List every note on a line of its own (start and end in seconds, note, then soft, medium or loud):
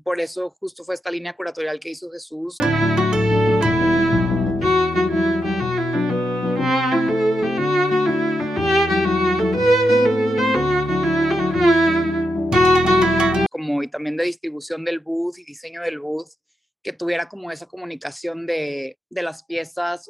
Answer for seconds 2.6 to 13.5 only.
2.62 3.58 D1 medium
2.62 2.96 D2 medium
2.62 2.94 E4 medium
2.62 2.99 E4 loud
2.82 2.96 F#3 soft
2.82 2.97 A3 soft
2.82 2.97 D4 medium
2.97 3.25 F#3 soft
2.97 3.25 A3 soft
2.97 3.25 D4 soft
2.97 3.14 F#4 medium
3.13 3.46 A1 medium
3.13 3.63 A4 loud
3.13 3.59 A4 medium
3.31 3.45 F#3 soft
3.31 3.45 A3 soft
3.31 3.46 D4 medium
3.47 3.59 F#3 medium
3.47 3.59 A3 medium
3.47 3.60 D4 medium
3.62 4.58 E1 medium
3.62 3.96 E2 medium
3.62 4.45 E4 medium
3.62 4.41 E4 medium
3.80 3.95 G3 soft
3.80 3.95 B3 soft
3.80 3.96 E4 medium
3.96 4.23 G3 soft
3.96 4.23 B3 soft
3.96 4.24 E4 medium
4.12 4.44 B1 medium
4.30 4.45 G3 soft
4.30 4.45 B3 soft
4.30 4.46 E4 medium
4.46 4.58 G3 medium
4.46 4.59 B3 soft
4.46 4.59 E4 medium
4.62 5.58 E2 medium
4.62 4.93 F#4 loud
4.94 5.10 F#3 soft
4.94 5.10 G3 soft
4.94 5.10 E4 soft
4.94 5.10 F#4 medium
5.11 5.43 F#3 soft
5.11 5.43 G3 soft
5.11 5.42 E4 medium
5.11 5.44 E4 medium
5.45 5.60 F#3 soft
5.45 5.60 G3 soft
5.45 5.60 E4 medium
5.45 5.62 G4 medium
5.60 6.56 B2 medium
5.60 5.79 F#4 medium
5.78 5.95 E4 medium
5.94 6.08 F#3 soft
5.94 6.08 B3 soft
5.94 6.11 D4 medium
5.94 6.09 D4 medium
6.10 6.41 F#3 soft
6.10 6.42 B3 soft
6.10 6.58 B3 medium
6.10 6.42 D4 medium
6.43 6.58 F#3 soft
6.43 6.58 B3 soft
6.43 6.59 D4 medium
6.58 7.54 C3 medium
6.58 6.93 C4 loud
6.92 7.06 A3 soft
6.92 7.06 C4 soft
6.92 7.10 E4 medium
6.92 7.07 E4 medium
7.07 7.40 A3 medium
7.07 7.41 C4 soft
7.07 7.41 E4 medium
7.07 7.38 A4 medium
7.38 7.57 A3 medium
7.38 7.45 A4 medium
7.43 7.57 C4 soft
7.43 7.58 E4 medium
7.43 7.59 G4 medium
7.58 8.53 D3 medium
7.58 7.90 F#4 loud
7.91 8.06 A3 soft
7.91 8.06 D4 soft
7.91 8.08 F#4 medium
7.91 8.07 F#4 soft
8.07 8.39 A3 medium
8.07 8.40 D4 soft
8.07 8.41 E4 medium
8.07 8.40 F#4 medium
8.40 8.56 A3 medium
8.40 8.58 D4 medium
8.40 8.56 D4 soft
8.40 8.56 F#4 medium
8.56 9.52 E2 medium
8.56 8.89 G4 loud
8.90 9.03 F#3 soft
8.90 9.04 G3 soft
8.90 9.04 E4 soft
8.90 9.06 G4 medium
9.04 9.37 F#3 medium
9.04 9.38 G3 soft
9.04 9.38 E4 medium
9.04 9.41 F#4 loud
9.39 9.54 F#3 soft
9.39 9.54 G3 soft
9.39 9.55 E4 medium
9.39 9.55 A4 medium
9.55 10.51 A2 medium
9.55 9.87 B4 loud
9.89 10.02 A3 soft
9.89 10.03 B3 soft
9.89 10.03 C4 soft
9.89 10.07 B4 medium
10.04 10.36 A3 soft
10.04 10.36 B3 soft
10.04 10.37 C4 medium
10.04 10.39 A4 medium
10.38 10.53 A3 soft
10.38 10.53 B3 soft
10.38 10.54 C4 medium
10.38 10.56 C5 medium
10.54 11.50 D2 medium
10.54 10.88 F#4 loud
10.88 11.02 F#3 medium
10.88 11.02 D4 soft
10.88 11.02 E4 medium
10.88 11.05 F#4 medium
11.03 11.36 F#3 medium
11.03 11.36 D4 soft
11.03 11.32 E4 medium
11.03 11.36 E4 medium
11.30 11.41 G4 medium
11.37 11.53 F#3 medium
11.37 11.53 D4 soft
11.37 11.53 E4 medium
11.37 11.53 F#4 medium
11.53 12.50 E2 medium
11.53 12.17 E4 loud
11.86 12.01 G3 soft
11.86 12.01 D4 soft
11.86 12.02 E4 medium
12.03 12.33 G3 soft
12.03 12.33 D4 soft
12.03 12.34 E4 medium
12.35 12.51 G3 medium
12.35 12.51 D4 soft
12.35 12.51 E4 medium
12.51 13.46 E1 medium
12.51 13.46 E2 medium
12.51 12.63 F#4 medium
12.51 12.84 F#4 loud
12.65 12.74 F#4 medium
12.75 12.85 F#4 medium
12.84 12.99 F#3 medium
12.84 12.99 G3 soft
12.84 13.00 E4 medium
12.84 13.01 F#4 medium
12.84 13.04 F#4 loud
13.00 13.33 F#3 medium
13.00 13.34 G3 soft
13.00 13.34 E4 medium
13.00 13.18 E4 medium
13.00 13.35 E4 loud
13.20 13.34 F#4 medium
13.34 13.46 F#3 medium
13.34 13.46 G3 soft
13.34 13.46 E4 medium
13.34 13.46 G4 medium
13.34 13.46 G4 loud